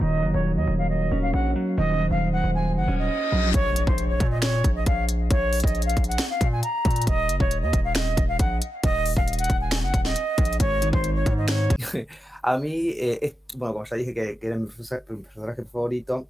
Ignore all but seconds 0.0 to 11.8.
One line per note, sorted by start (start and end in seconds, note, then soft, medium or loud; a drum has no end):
0.01 0.25 D#1 loud
0.01 1.12 D#3 medium
0.01 3.51 A#3 medium
0.01 3.51 D#4 medium
0.01 3.51 F#4 medium
0.01 1.76 C#5 medium
0.01 0.32 D#5 loud
0.23 0.34 F#1 loud
0.23 1.33 F#3 medium
0.34 0.58 D#1 loud
0.34 0.52 C#5 medium
0.56 0.67 D#2 loud
0.56 0.74 D#5 medium
0.67 1.10 D#1 loud
0.78 0.87 F5 medium
0.89 1.20 D#5 medium
1.11 1.33 D#1 loud
1.11 2.22 C#4 medium
1.22 1.31 F5 medium
1.33 1.55 A#1 loud
1.33 1.51 F#5 medium
1.56 1.98 F#3 medium
1.78 2.09 D#1 loud
1.78 2.88 D#3 medium
1.78 3.52 C5 medium
1.78 2.09 D#5 loud
1.99 3.10 F#3 medium
2.11 2.42 D#1 loud
2.11 2.28 F5 medium
2.33 2.51 F#5 medium
2.44 2.78 D#1 loud
2.55 2.73 G#5 medium
2.66 reverse cymbal medium
2.77 2.87 F#1 loud
2.77 2.95 F#5 medium
2.88 3.09 D#1 loud
2.88 3.54 C#4 medium
2.99 3.51 D#5 medium
3.32 3.53 A#1 loud
3.32 3.54 F#3 medium
3.54 3.86 A#1 loud
3.54 3.85 C#5 loud
3.54 kick loud
3.54 closed hi-hat medium
3.54 impact medium
3.76 closed hi-hat medium
3.87 4.19 A#1 loud
3.87 4.05 C5 medium
3.87 kick medium
3.98 closed hi-hat medium
4.09 4.27 C#5 medium
4.20 4.63 A#2 loud
4.20 kick medium
4.20 closed hi-hat medium
4.31 4.40 D#5 medium
4.42 4.73 C#5 medium
4.42 finger snap medium
4.42 snare loud
4.42 closed hi-hat medium
4.64 4.86 A#1 loud
4.64 kick loud
4.64 closed hi-hat medium
4.75 4.84 D#5 medium
4.86 5.29 A#1 loud
4.86 5.04 F5 medium
4.86 kick loud
4.86 closed hi-hat medium
5.09 closed hi-hat medium
5.30 5.62 A#1 loud
5.30 5.62 C#5 medium
5.30 kick loud
5.30 closed hi-hat medium
5.53 closed hi-hat soft
5.53 open hi-hat medium
5.60 5.95 A#1 loud
5.60 5.81 D#5 medium
5.60 kick medium
5.60 closed hi-hat medium
5.67 closed hi-hat medium
5.75 closed hi-hat soft
5.82 6.04 F5 medium
5.82 closed hi-hat soft
5.89 closed hi-hat soft
5.97 6.18 A#1 loud
5.97 kick medium
5.97 closed hi-hat medium
6.04 6.26 F#5 medium
6.04 closed hi-hat medium
6.11 closed hi-hat medium
6.18 finger snap medium
6.18 snare loud
6.18 closed hi-hat medium
6.30 6.48 F5 medium
6.41 6.62 A#2 loud
6.41 kick loud
6.41 closed hi-hat medium
6.52 6.61 G#5 medium
6.63 7.04 A#5 medium
6.63 closed hi-hat medium
6.85 7.06 A#2 loud
6.85 kick loud
6.85 closed hi-hat soft
6.91 closed hi-hat medium
6.96 closed hi-hat medium
7.02 closed hi-hat medium
7.07 7.31 D#1 loud
7.07 7.38 D#5 loud
7.07 kick loud
7.07 closed hi-hat medium
7.29 7.40 F#1 loud
7.29 closed hi-hat medium
7.40 7.64 D#1 loud
7.40 7.58 C#5 medium
7.40 kick medium
7.51 closed hi-hat medium
7.62 7.73 D#2 loud
7.62 7.80 D#5 medium
7.73 8.16 D#1 loud
7.73 kick medium
7.73 closed hi-hat medium
7.84 7.93 F5 medium
7.95 8.26 D#5 medium
7.95 finger snap medium
7.95 snare loud
7.95 closed hi-hat medium
8.17 8.38 D#1 loud
8.17 kick loud
8.17 closed hi-hat medium
8.28 8.37 F5 medium
8.39 8.61 A#1 loud
8.39 8.57 F#5 medium
8.39 kick loud
8.39 closed hi-hat medium
8.62 closed hi-hat medium
8.83 9.15 D#1 loud
8.83 9.15 D#5 loud
8.83 kick loud
8.83 closed hi-hat medium
9.06 open hi-hat medium
9.17 9.48 D#1 loud
9.17 9.34 F5 medium
9.17 kick medium
9.28 closed hi-hat medium
9.33 closed hi-hat medium
9.39 9.57 F#5 medium
9.39 closed hi-hat medium
9.44 closed hi-hat medium
9.50 9.84 D#1 loud
9.50 kick loud
9.50 closed hi-hat medium
9.61 9.79 G#5 medium
9.71 finger snap medium
9.71 snare loud
9.71 closed hi-hat medium
9.83 9.93 F#1 loud
9.83 10.01 F#5 medium
9.94 10.15 D#1 loud
9.94 kick loud
9.94 closed hi-hat medium
10.05 10.57 D#5 medium
10.05 snare medium
10.16 closed hi-hat medium
10.38 10.59 A#1 loud
10.38 kick loud
10.38 closed hi-hat medium
10.45 closed hi-hat medium
10.53 closed hi-hat soft
10.60 10.92 G#1 loud
10.60 11.70 G#2 medium
10.60 10.91 C#5 loud
10.60 kick loud
10.60 closed hi-hat medium
10.82 11.76 D#3 medium
10.82 closed hi-hat medium
10.93 11.25 G#1 loud
10.93 11.11 C5 medium
10.93 kick medium
11.04 closed hi-hat medium
11.15 11.33 C#5 medium
11.26 11.69 G#2 loud
11.26 kick medium
11.26 closed hi-hat medium
11.37 11.46 D#5 medium
11.48 11.76 C#5 medium
11.48 finger snap medium
11.48 snare loud
11.48 closed hi-hat medium
11.70 11.76 G#1 loud
11.70 11.76 G#3 medium
11.70 kick loud
11.70 closed hi-hat medium